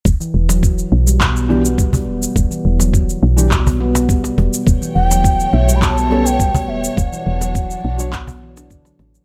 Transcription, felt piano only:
X:1
M:4/4
L:1/16
Q:1/4=104
K:Edor
V:1 name="Felt piano"
z8 z2 [E,DG] z4 z | z6 z [E,DG] z8 | z8 z2 [G,CA] z4 z | z6 z [F,Dc] z8 |]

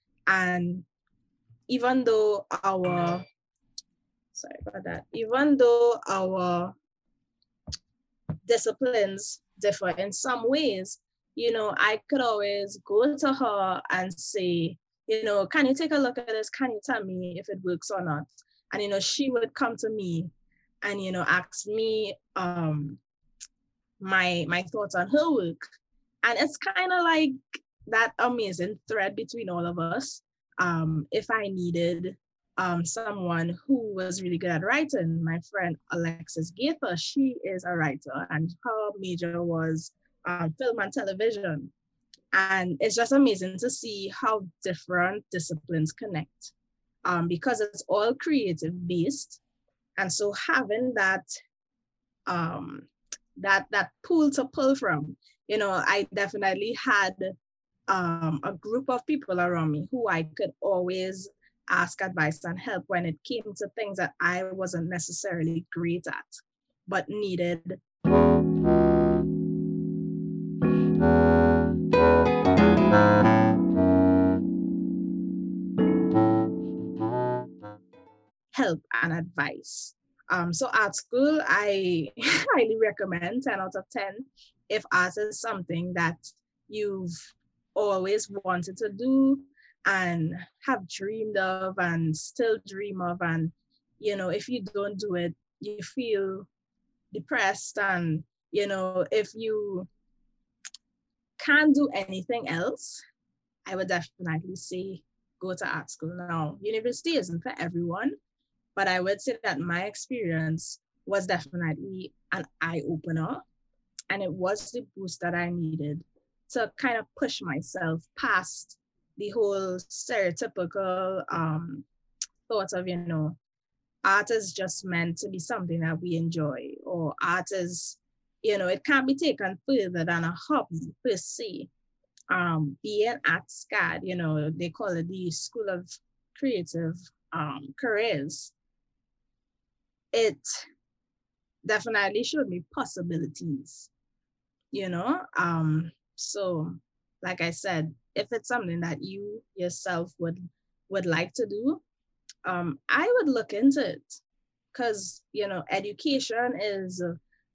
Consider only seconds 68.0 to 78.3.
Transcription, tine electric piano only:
X:1
M:4/4
L:1/8
Q:"Swing 16ths" 1/4=93
K:E
V:1 name="Tine electric piano"
[E,G,B,CF]8 | [E,G,B,CF]6 [=F,G,B,=DE]2 | [F,A,B,CE]8 | [F,B,CDEA]8 |]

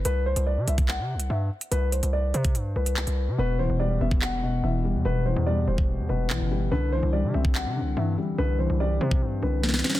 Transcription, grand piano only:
X:1
M:4/4
L:1/8
Q:1/4=144
K:Clyd
V:1 name="Grand piano"
B c d e f2 e z | B z d c2 B3 | B c d e f2 e z | B c d c2 B3 |
B c d e f2 e z | B c d c2 B3 |]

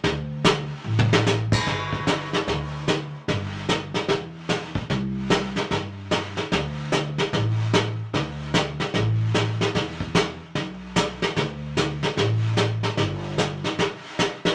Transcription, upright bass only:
X:1
M:4/4
L:1/8
Q:"Swing" 1/4=149
K:Dmix
V:1 name="Upright bass" clef=bass
D,,4 A,,,4 | G,,,4 D,,4 | G,,,4 E,,4 | C,,4 G,,4 |
D,,4 A,,,4 | D,,4 A,,,4 | E,,4 B,,,4 | D,,4 A,,,4 |
G,,,4 z4 |]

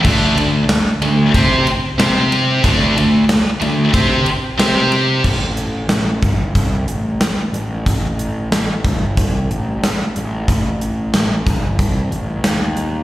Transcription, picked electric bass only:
X:1
M:4/4
L:1/8
Q:1/4=92
K:Glyd
V:1 name="Picked electric bass" clef=bass
D,, D,, z D,, =C, z C,2 | D,, D,, z D,, =C, z C,2 | A,,,2 A,,, G,,, =C,, A,,, z A,,, | A,,,2 A,,, G,,, =C,, A,,, z A,,, |
A,,,2 A,,, G,,, =C,, A,,, ^D,,2 |]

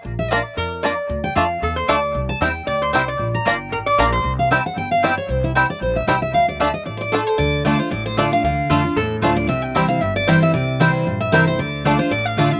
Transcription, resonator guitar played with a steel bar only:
X:1
M:4/4
L:1/16
Q:"Swing" 1/4=229
K:Dm
V:1 name="Resonator guitar played with a steel bar"
z8 B4 d4- | d z6 z A2 c2 d4- | d z6 z d2 c2 c2 d2- | d z6 z B2 d2 B2 c2- |
c z12 z3 | z16 | z16 | z16 |
z4 F4 A3 z4 z | z16 | z16 | z16 |]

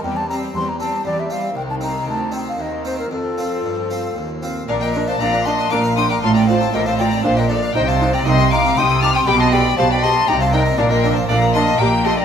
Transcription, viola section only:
X:1
M:3/4
L:1/8
Q:1/4=118
K:Bb
V:1 name="Viola section"
G, G, G, G, G, G, | E,4 E,2 | F,4- F, z | D D D D D D |
F F F F D D | E E E E E E | G G G G E E | D D D D G G |]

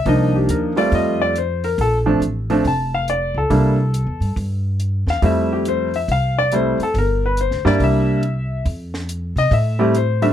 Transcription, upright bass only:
X:1
M:4/4
L:1/8
Q:"Swing" 1/4=140
K:F
V:1 name="Upright bass" clef=bass
C,,2 _E,,2 F,,4 | B,,,2 A,,,2 F,,,3 _D,, | C,,2- (3C,, E,, G,, G,,3 E,, | F,,4 C,,3 z |
G,,,2- (3G,,, D,, G,, C,,4 | F,,3 C, A,,4 |]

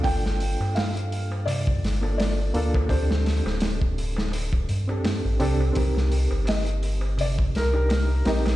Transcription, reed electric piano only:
X:1
M:4/4
L:1/16
Q:"Swing 16ths" 1/4=84
K:Gm
V:1 name="Reed electric piano"
[B,DFA]8- [B,DFA]3 [B,DFA]3 [B,DFA]2 | [CDGA]8- [CDGA]3 [CDGA]3 [CDGA]2 | [CEGB]8- [CEGB]3 [DEGB]3 [CEGB]2 |]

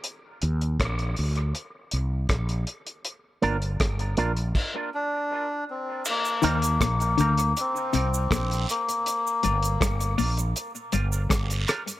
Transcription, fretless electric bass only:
X:1
M:4/4
L:1/8
Q:1/4=80
K:Eb
V:1 name="Fretless electric bass" clef=bass
z E,, B,,, D,, z C,, B,,, z | z G,,, G,,, B,,, z4 | z E,, B,,, D,, z C,, B,,, z | z G,,, G,,, B,,, z G,,, G,,, z |]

